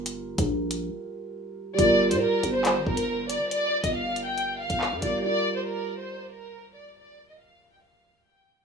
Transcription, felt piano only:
\new Staff \with { instrumentName = "Felt piano" } { \time 4/4 \key g \minor \tempo 4 = 139 <g f' bes'>1 | <g f' bes'>1~ | <g f' bes'>2.~ <g f' bes'>8 <g f' bes'>8 | <g f' bes'>1~ |
<g f' bes'>1 | }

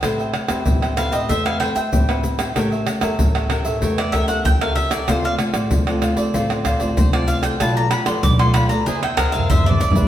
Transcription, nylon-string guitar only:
\new Staff \with { instrumentName = "Nylon-string guitar" } { \time 4/4 \key a \minor \tempo 4 = 95 << { <c' g' b'>8. <c' g' b'>8. <c' g' b'>8 r16 <c' g' b'>16 <c' g' b'>16 r16 <c' g' b'>16 <c' g' b'>8. | <cis' g' bes'>8. <cis' g' bes'>8. <cis' g' bes'>8. r16 <cis' g' bes'>8 r16 <cis' g' bes'>8. | <a c' f'>8 <a c' f'>8. <a c' f'>8. <a c' f'>8. <a c' f'>8 <a c' f'>8. | <a d' f'>8 <a d' f'>8 r16 <a d' f'>8. <d' gis' bis'>16 r16 <d' gis' bis'>8 r16 <d' gis' bis'>8 <cis' gis' b'>16 | } \\ { a4 e4 a4 e4 | a4 e4 a4 e4 | d4 a,4 d4 a,4 | b,4 b,4 e4 e4 | } >> }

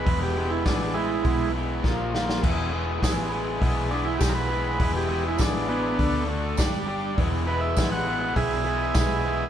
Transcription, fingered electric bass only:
\new Staff \with { instrumentName = "Fingered electric bass" } { \clef bass \time 4/4 \key e \mixolydian \tempo 4 = 101 e,,4 a,,4 b,,4 ais,,4 | e,,4 a,,4 b,,4 b,,4 | e,,4 a,,4 d,4 g,,4 | e,,4 a,,4 b,,4 b,,4 | }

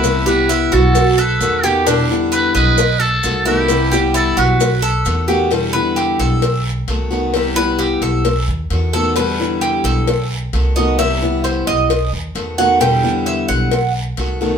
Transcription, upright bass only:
\new Staff \with { instrumentName = "Upright bass" } { \clef bass \time 4/4 \key e \minor \tempo 4 = 132 c,4. b,,4. e,4~ | e,4. b,,4. c,4~ | c,4. b,,4. e,4~ | e,4. b,,4. c,4~ |
c,4. b,,4 dis,8 e,4~ | e,4. b,,4. c,4~ | c,4. b,,4 dis,8 e,4~ | e,4. b,,4. c,4 | }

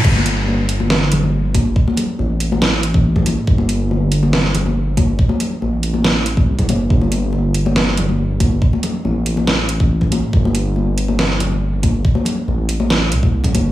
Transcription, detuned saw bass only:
\new Staff \with { instrumentName = "Detuned saw bass" } { \clef bass \time 4/4 \key c \dorian \tempo 4 = 140 g,,1 | r4 a,,2~ a,,8 r8 | g,,1 | r4 a,,2 c,8 g,,8 |
g,,1 | r4 a,,2~ a,,8 r8 | g,,1 | r4 a,,4. c,4 g,,8 | }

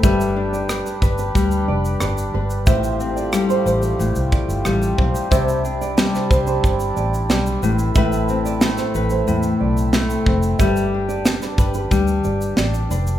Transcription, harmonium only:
\new Staff \with { instrumentName = "Harmonium" } { \time 4/4 \key g \mixolydian \tempo 4 = 91 << { <d' b'>1 | <a c' f' c''>1 | <d' e' d''>2.~ <d' e' d''>8 <a' e''>8~ | <a' e''>1 |
d'1 | } \\ { g'1~ | g'1 | g'2.~ g'8 r8 | r1 |
g'1 | } >> }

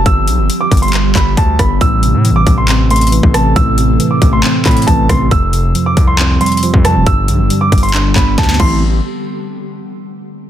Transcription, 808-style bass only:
\new Staff \with { instrumentName = "808-style bass" } { \clef bass \time 4/4 \key a \minor \tempo 4 = 137 g,,8 b,,16 g,,16 r8 g,,4 g,,8 d,8 g,,8 | a,,8. a,16. a,,16. a,,4.~ a,,16 a,,8. | a,,4 r8 a,,8 r8 a,8 a,,8 a,,8 | f,,4 r8 c,4 r8. f,8 e,,16 |
g,,8 b,,16 g,,16 r8 g,,4 g,,8 d,8 a,,8~ | a,,8 r2. r8 | }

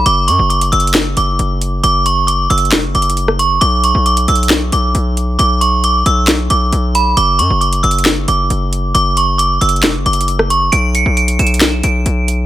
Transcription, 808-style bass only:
\new Staff \with { instrumentName = "808-style bass" } { \clef bass \time 4/4 \key b \minor \tempo 4 = 135 fis,,8 fis,16 fis,,8. fis,,4 fis,,8 fis,,4 | fis,,4. fis,,8 e,,16 fis,,16 fis,,4. | b,,8. b,,8. b,,4 b,,8 b,,4 | b,,4. b,,4 b,,8 b,,4 |
fis,,8 fis,16 fis,,8. fis,,4 fis,,8 fis,,4 | fis,,4. fis,,8 e,,16 fis,,16 fis,,4. | b,,8. b,,8. b,,4 b,,8 b,,4 | }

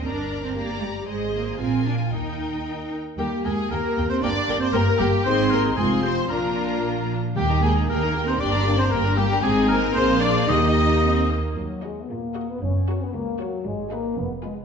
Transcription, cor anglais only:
\new Staff \with { instrumentName = "Cor anglais" } { \time 2/4 \key ees \major \tempo 4 = 115 r2 | r2 | r2 | g'8 aes'8 bes'8. c''16 |
d''8. c''16 bes'8 g'8 | c''8 bes'8 aes'8 c''8 | bes'4. r8 | g'8 aes'8 bes'8. c''16 |
d''8. c''16 bes'8 g'8 | aes'8 bes'8 c''8 d''8 | ees''4. r8 | \key ees \minor r2 |
r2 | r2 | }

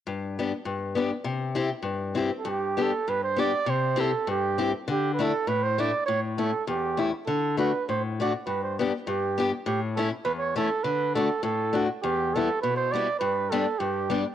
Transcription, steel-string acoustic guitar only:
\new Staff \with { instrumentName = "Steel-string acoustic guitar" } { \time 2/4 \key g \major \tempo 4 = 100 << { r8 <b d' g'>8 r8 <b d' g'>8 | r8 <c' e' g'>8 r8 <c' e' g'>8 | r8 <b d' g'>8 r8 <b d' g'>8 | r8 <c' e' g'>8 r8 <c' e' g'>8 |
r8 <a d' e'>8 r8 <a d' e'>8 | r8 <a cis' e'>8 r8 <a cis' e'>8 | r8 <a d' fis'>8 r8 <a d' fis'>8 | r8 <b d' g'>8 r8 <b d' g'>8 |
r8 <a cis' e'>8 r8 <a cis' e'>8 | r8 <a d' fis'>8 r8 <a d' fis'>8 | r8 <g b e'>8 r8 <g b e'>8 | r8 <g b d'>8 r8 <g b d'>8 | } \\ { g,4 g,4 | c4 g,4 | g,4 g,4 | c4 g,4 |
d4 a,4 | a,4 e,4 | d4 a,4 | g,4 g,4 |
a,4 e,4 | d4 a,4 | e,4 b,4 | g,4 g,4 | } >> }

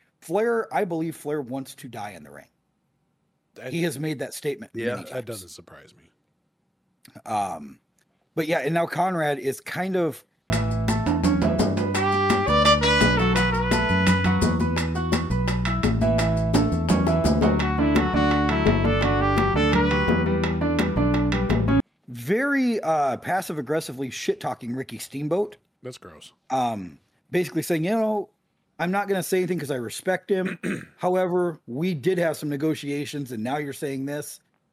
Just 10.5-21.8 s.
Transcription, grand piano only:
\new Staff \with { instrumentName = "Grand piano" } { \time 4/4 \key d \major \tempo 4 = 170 <e e' e''>4 <a a' a''>4 <cis' cis'' cis'''>8 <e e' e''>4 <b b' b''>8~ | <b b' b''>8 <g' g'' g'''>4 <b b' b''>4 <d' d'' d'''>4 <fis fis' fis''>8 | <fis fis' fis''>4 <a a' a''>4 <b b' b''>8 <fis fis' fis''>4 <b b' b''>8~ | <b b' b''>8 <fis' fis'' fis'''>4 <b b' b''>4 <e' e'' e'''>4 <e e' e''>8 |
<e e' e''>4 <a a' a''>4 <cis' cis'' cis'''>8 <e e' e''>4 <fis fis' fis''>8 | r8 <d d' d''>8 <fis fis' a'>8 <d d' d''>4 <fis fis' a'>4 <d d' d''>8 | <d d' d''>4 <fis fis' g'>8 <d d' d''>4 <fis fis' g'>8 <fis fis' g'>8 <g g' b'>8~ | <g g' b'>8 <d d' d''>8 <g g' b'>8 <d d' d''>4 <g g' b'>4 <cis cis' cis''>8 | }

